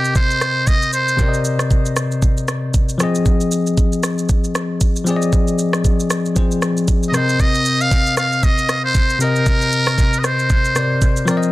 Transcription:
0.00 1.14 C3 medium
0.00 1.15 C4 medium
0.00 0.14 G4 medium
0.00 1.16 A#4 medium
0.00 1.17 D#5 medium
0.05 shaker soft
0.15 0.69 C5 loud
0.15 kick loud
0.15 shaker medium
0.30 shaker medium
0.41 cross-stick medium
0.41 shaker medium
0.67 0.93 D#5 loud
0.67 kick loud
0.67 shaker medium
0.82 shaker medium
0.93 1.41 C5 loud
0.93 shaker medium
1.08 shaker medium
1.17 2.95 C3 medium
1.17 2.96 C4 medium
1.17 2.97 A#4 medium
1.17 kick loud
1.17 shaker medium
1.22 1.28 D5 medium
1.29 3.01 D#5 medium
1.34 shaker medium
1.45 shaker medium
1.59 cross-stick medium
1.59 shaker medium
1.71 kick medium
1.71 shaker medium
1.86 shaker medium
1.96 cross-stick medium
1.96 shaker medium
2.11 shaker soft
2.22 kick loud
2.22 shaker medium
2.37 shaker medium
2.48 cross-stick medium
2.48 shaker medium
2.74 kick loud
2.74 shaker medium
2.89 shaker medium
2.98 5.02 F3 medium
2.98 5.03 C4 medium
2.98 5.04 G#4 medium
2.98 cross-stick medium
2.98 shaker medium
3.03 5.05 D#5 medium
3.15 shaker medium
3.26 kick loud
3.26 shaker medium
3.41 shaker medium
3.52 shaker medium
3.67 shaker medium
3.77 kick medium
3.77 shaker medium
3.93 shaker soft
4.03 cross-stick medium
4.03 shaker medium
4.18 shaker soft
4.29 kick loud
4.29 shaker medium
4.44 shaker medium
4.55 cross-stick medium
4.55 shaker medium
4.81 kick loud
4.81 shaker medium
4.96 shaker medium
5.05 6.32 F3 medium
5.05 6.33 C4 medium
5.05 6.34 G#4 medium
5.05 shaker medium
5.10 5.16 D5 medium
5.17 6.39 D#5 medium
5.22 shaker medium
5.33 kick loud
5.33 shaker medium
5.48 shaker medium
5.59 shaker medium
5.73 cross-stick medium
5.73 shaker medium
5.85 kick medium
5.85 shaker medium
6.00 shaker medium
6.10 cross-stick medium
6.10 shaker medium
6.25 shaker soft
6.35 7.13 F3 medium
6.35 7.12 C4 medium
6.35 7.14 G#4 medium
6.35 7.15 C5 medium
6.35 kick loud
6.35 shaker medium
6.51 shaker medium
6.62 cross-stick medium
6.62 shaker medium
6.77 shaker medium
6.88 kick loud
6.88 shaker medium
7.03 shaker medium
7.09 9.16 C3 medium
7.09 7.16 D#5 medium
7.14 9.17 C4 medium
7.14 9.18 A#4 medium
7.14 7.42 C5 medium
7.14 9.18 D#5 medium
7.14 cross-stick medium
7.14 shaker medium
7.29 shaker medium
7.40 7.83 D#5 loud
7.40 kick loud
7.40 shaker medium
7.55 shaker medium
7.66 shaker medium
7.81 8.17 F5 loud
7.81 shaker medium
7.91 kick medium
7.91 shaker medium
8.06 shaker soft
8.17 8.45 F5 loud
8.17 cross-stick loud
8.17 shaker loud
8.32 shaker soft
8.43 8.84 D#5 loud
8.43 kick loud
8.43 shaker medium
8.58 shaker medium
8.69 cross-stick medium
8.69 shaker medium
8.85 9.18 C5 loud
8.95 kick loud
8.95 shaker medium
9.10 shaker medium
9.19 10.72 C3 medium
9.19 10.73 C4 medium
9.19 10.20 A#4 loud
9.19 10.74 A#4 medium
9.19 shaker medium
9.24 10.74 D#5 medium
9.36 shaker medium
9.46 kick loud
9.46 shaker medium
9.61 shaker medium
9.72 shaker medium
9.87 cross-stick loud
9.87 shaker medium
9.98 kick medium
9.98 shaker medium
10.13 shaker medium
10.19 10.26 D#5 medium
10.24 11.28 C5 medium
10.24 cross-stick medium
10.24 shaker loud
10.39 shaker soft
10.50 kick loud
10.50 shaker medium
10.65 shaker medium
10.75 11.27 C3 soft
10.75 11.26 C4 soft
10.75 11.28 A#4 soft
10.75 11.29 D5 medium
10.75 cross-stick medium
10.75 shaker medium
11.02 kick loud
11.02 shaker medium
11.17 shaker medium
11.25 11.51 F3 medium
11.25 11.51 C4 medium
11.25 11.51 A#4 medium
11.25 cross-stick medium
11.25 shaker medium
11.31 11.36 D5 medium
11.37 11.51 D#5 medium
11.43 shaker medium

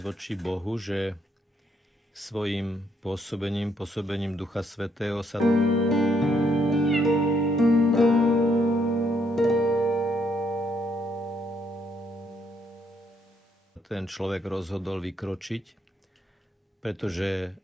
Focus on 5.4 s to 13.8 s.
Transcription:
5.40 7.92 G2 medium
5.40 7.88 G3 medium
5.40 7.57 A#3 soft
5.40 5.90 D4 medium
5.40 7.04 A#4 medium
5.40 6.99 G5 medium
5.91 6.71 D4 medium
6.22 7.88 D3 medium
6.72 7.97 D4 soft
7.05 7.88 A#4 medium
7.58 7.96 A#3 medium
7.93 12.24 G2 medium
7.93 12.26 G3 soft
7.97 9.37 A#3 soft
7.97 9.44 D4 soft
7.97 9.38 A#4 medium
9.38 13.03 A#4 medium
9.44 13.06 D5 medium
9.50 13.09 G5 medium

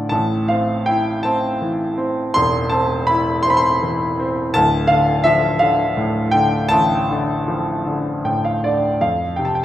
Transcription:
0.00 0.12 A2 soft
0.00 0.14 D3 medium
0.00 0.14 F3 soft
0.00 0.14 D5 medium
0.09 2.32 A1 soft
0.09 2.32 A2 medium
0.09 0.50 A5 medium
0.48 1.23 C4 soft
0.48 0.88 F5 medium
0.86 2.32 E4 soft
0.86 1.25 G5 medium
1.23 1.96 C4 medium
1.23 2.38 A5 medium
1.61 3.06 E3 soft
1.98 2.70 C4 medium
2.34 4.51 E1 medium
2.34 4.51 E2 medium
2.34 2.73 C6 loud
2.70 3.44 C4 medium
2.70 3.09 A5 medium
3.07 4.51 E4 medium
3.07 3.43 B5 medium
3.43 4.18 C4 medium
3.43 3.52 C6 medium
3.50 3.59 B5 medium
3.57 4.56 C6 medium
3.83 4.53 E3 soft
4.19 4.54 C4 medium
4.54 6.67 D1 medium
4.54 6.67 D2 medium
4.54 4.91 A5 loud
4.87 5.59 D3 medium
4.87 5.21 F5 medium
5.24 6.67 F3 medium
5.24 5.61 E5 medium
5.59 6.32 D3 medium
5.59 6.35 F5 medium
5.97 7.45 A2 medium
6.31 7.08 D3 medium
6.31 6.71 G5 medium
6.69 8.97 A1 medium
6.69 8.20 A5 loud
7.10 7.84 D3 medium
7.48 8.97 F3 soft
7.86 8.63 D3 soft
8.25 8.99 A2 soft
8.25 8.43 G5 medium
8.45 8.62 F5 medium
8.64 9.01 D3 soft
8.64 8.99 D5 medium
9.01 9.64 F2 soft
9.01 9.36 F5 medium
9.36 9.64 C3 soft
9.36 9.46 G5 medium
9.45 9.54 A5 medium
9.55 9.63 G5 medium

